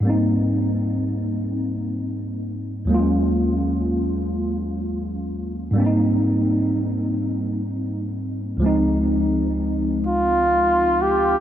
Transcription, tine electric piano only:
\new Staff \with { instrumentName = "Tine electric piano" } { \time 6/8 \key aes \major \tempo 4. = 42 <aes, g bes c' ees'>2. | <ees, ges aes bes des' f'>2. | <aes, g bes c' d' ees'>2. | <des, f aes c' ees'>2. | }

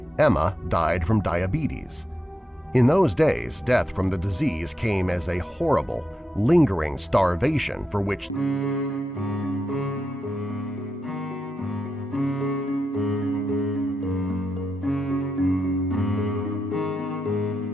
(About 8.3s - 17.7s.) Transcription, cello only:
\new Staff \with { instrumentName = "Cello" } { \clef bass \time 7/8 \key cis \dorian \tempo 4 = 111 cis4. gis,4 cis4 | gis,4. dis4 gis,4 | cis4. gis,4 gis,4 | fis,4. cis4 fis,4 |
gis,4. dis4 gis,4 | }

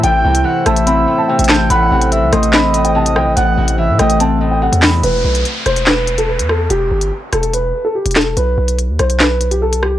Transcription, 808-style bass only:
\new Staff \with { instrumentName = "808-style bass" } { \clef bass \time 4/4 \key e \minor \tempo 4 = 144 a,,8 c,8 r8 a,,4 r8. a,,8. | a,,8 a,,8. c,16 a,,2 b,,16 a,,16 | a,,8 a,,8. a,16 a,,4.~ a,,16 e,8. | e,,8 b,,8 r8 e,,4.~ e,,16 e,8. |
e,,8 g,,8 r8 e,,4 r8. e,,8. | b,,8 b,,8. dis,16 b,,2 c,16 b,,16 | }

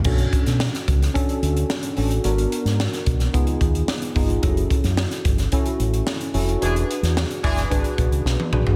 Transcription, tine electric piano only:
\new Staff \with { instrumentName = "Tine electric piano" } { \time 4/4 \key b \minor \tempo 4 = 110 <cis' d' fis' a'>4. r8 <cis' d' fis' a'>4 r8 <cis' d' fis' a'>8 | <b d' fis' ais'>4. r8 <b dis' eis' gis'>4 r8 <b dis' eis' gis'>8 | <cis' e' fis' a'>4. r8 <cis' e' fis' a'>4 r8 <cis' e' fis' a'>8 | <d' fis' gis' b'>4. r8 <d' fis' gis' b'>4 r8 <d' fis' gis' b'>8 | }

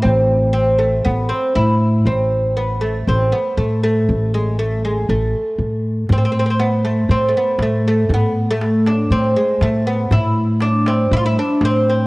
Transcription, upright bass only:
\new Staff \with { instrumentName = "Upright bass" } { \clef bass \time 4/4 \tempo 4 = 119 a,,2 a,,8 r8 a,4 | a,,2 a,,8 r8 a,4 | a,,2 a,,8 r8 a,4 | a,2 a,8 r8 a,4 |
a,2 a,8 r8 a,4 | a,2 a,8 r8 a,4 | }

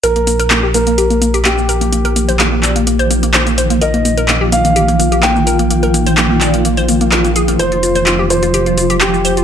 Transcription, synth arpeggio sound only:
\new Staff \with { instrumentName = "Synth arpeggio sound" } { \time 4/4 \key f \dorian \tempo 4 = 127 bes'16 bes16 bes16 bes'16 bes16 g'16 bes16 bes16 g'16 bes16 bes16 g'16 bes16 bes16 bes'16 bes16 | bes16 bes'16 bes16 c''16 bes16 bes16 d''16 bes16 bes16 c''16 bes16 bes16 c''16 bes16 c''16 bes16 | bes'16 bes16 bes16 bes'16 bes16 g'16 bes16 bes16 g'16 bes16 bes16 g'16 bes16 bes16 bes'16 bes16 | bes16 bes'16 bes16 c''16 bes16 bes16 d''16 bes16 bes16 c''16 bes16 bes16 bes'16 bes16 aes'16 bes16 |
c''16 f'16 f'16 c''16 f'16 g'16 f'16 f'16 g'16 f'16 f'16 g'16 f'16 f'16 c''16 f'16 | }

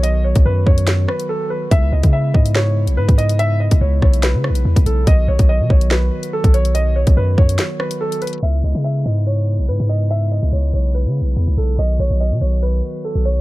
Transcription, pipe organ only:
\new Staff \with { instrumentName = "Pipe organ" } { \clef bass \time 4/4 \key cis \minor \tempo 4 = 143 << { <dis fis fis'>1 | <cis gis e'>1~ | <cis gis e'>1 | <dis fis fis'>1~ |
<dis fis fis'>1 | <cis gis e'>1~ | <cis gis e'>1 | <dis fis fis'>1 | } \\ { b1~ | b1~ | b1 | b1~ |
b1 | b1~ | b1 | b1 | } >> }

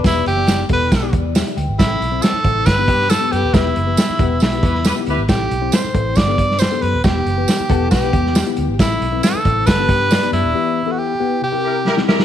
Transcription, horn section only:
\new Staff \with { instrumentName = "Horn section" } { \time 4/4 \key e \minor \tempo 4 = 137 r1 | r1 | r2 r8 <e' g' b'>16 r16 <e' g' b'>16 r16 <e' g' b'>8 | r1 |
r1 | r1 | r2 r8 <e' g' bes'>16 r16 <e' g' bes'>16 r16 <e' g' bes'>8 | }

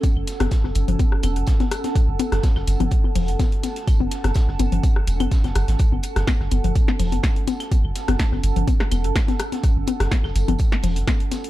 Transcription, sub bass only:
\new Staff \with { instrumentName = "Sub bass" } { \clef bass \time 4/4 \key fis \minor \tempo 4 = 125 r16 fis,,16 r16 fis,,16 r16 fis,,16 fis,,16 fis,,16 r8 e,,16 fis,,16 r4 | r16 fis,,16 r16 fis,,16 r16 fis,,16 fis,,16 fis,,16 r8 e,,16 fis,,16 r4 | r16 fis,,16 r16 fis,,16 r16 fis,,16 fis,,16 fis,,16 r8 e,,16 fis,,16 r16 fis,,16 fis,,16 gis,,16 | r16 fis,,16 r16 fis,,16 r16 fis,,16 fis,,16 fis,,16 r8 e,,16 fis,,16 r4 |
r16 fis,,16 r16 fis,,16 r16 fis,,16 fis,,16 fis,,16 r8 e,,16 fis,,16 r4 | r16 fis,,16 r16 fis,,16 r16 fis,,16 fis,,16 fis,,16 r8 e,,16 fis,,16 r4 | }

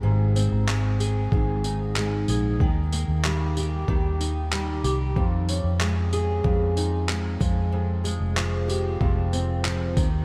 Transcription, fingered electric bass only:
\new Staff \with { instrumentName = "Fingered electric bass" } { \clef bass \time 4/4 \key f \minor \tempo 4 = 94 aes,,8. aes,,4~ aes,,16 aes,,4. bes,,8 | ees,8. ees,4~ ees,16 ees,4. c,8 | f,8. f,4~ f,16 f,4. f,8~ | f,8. f,,4~ f,,16 f,,4. ees,8 | }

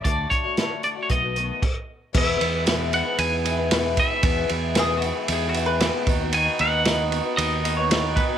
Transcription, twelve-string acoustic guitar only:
\new Staff \with { instrumentName = "Twelve-string acoustic guitar" } { \time 4/4 \key b \dorian \tempo 4 = 115 <d a d' fis'>8. <a d' fis'>16 <d a d' fis'>8 <d a d' fis'>16 <a d' fis'>16 <b, dis a b fis'>16 <a b fis'>16 <dis a b fis'>8 r4 | \key e \major <e, b, e gis b e'>8 <e gis b e'>8 <e, b, e gis b e'>8 <e gis b e'>16 <e gis b e'>8. <e gis b e'>16 <e gis b e'>16 <e, b, e gis b e'>8 <e gis b e'>16 <e gis b e'>16 | <e, b, e gis b e'>8 <e gis b e'>8 <e, b, e gis b e'>8 <e gis b e'>16 <e gis b e'>8. <e gis b e'>16 <e gis b e'>16 <e, b, e gis b e'>8 <dis b dis' fis'>16 <b dis' fis'>16 | <dis b dis' fis'>8 <dis b dis' fis'>8 <dis b dis' fis'>8 <dis b dis' fis'>16 <b dis' fis'>8. <dis b dis' fis'>16 <b dis' fis'>16 <dis b dis' fis'>8 <dis b dis' fis'>16 <b dis' fis'>16 | }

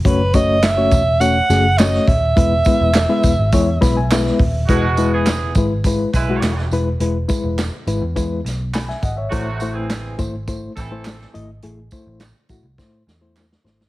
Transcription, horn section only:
\new Staff \with { instrumentName = "Horn section" } { \time 4/4 \key e \major \tempo 4 = 104 r1 | r1 | <b, gis fis'>8. <e b gis'>8. r4 <gis e' b'>4 r8 | r1 |
<c a fis'>8. <e c' gis'>8. r4 <e c' a'>4 r8 | r1 | }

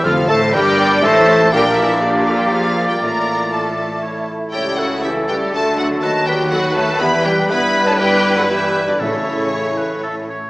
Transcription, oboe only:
\new Staff \with { instrumentName = "Oboe" } { \time 3/4 \key d \minor \tempo 4 = 120 f''8 a''8 g''4 a''4 | d''2.~ | d''2 cis''8 r8 | \key a \mixolydian a'2. |
b'2. | b'4 b'4 b'4 | a'4 cis''8 b'8 a'8 cis''8 | }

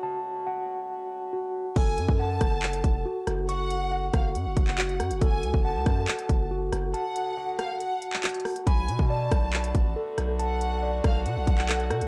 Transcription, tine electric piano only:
\new Staff \with { instrumentName = "Tine electric piano" } { \time 4/4 \key fis \minor \tempo 4 = 139 <fis' fis'' a''>4 fis''2 fis'4 | a'4 fis''2 fis'4 | cis'''4 fis''2 fis'4 | a'4 fis''2 fis'4 |
a''4 fis''2 fis'4 | b''4 d''2 a'4 | a''4 d''2 a'4 | }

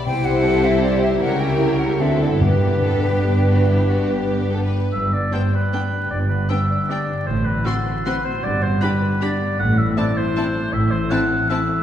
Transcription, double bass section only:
\new Staff \with { instrumentName = "Double bass section" } { \clef bass \time 3/4 \key g \major \tempo 4 = 152 c,2. | cis,2 d,4 | g,,2.~ | g,,2~ g,,8 r8 |
g,,4 r2 | g,,4 r2 | a,,4 r2 | g,,4 r2 |
a,,4 r2 | a,,4 r2 | }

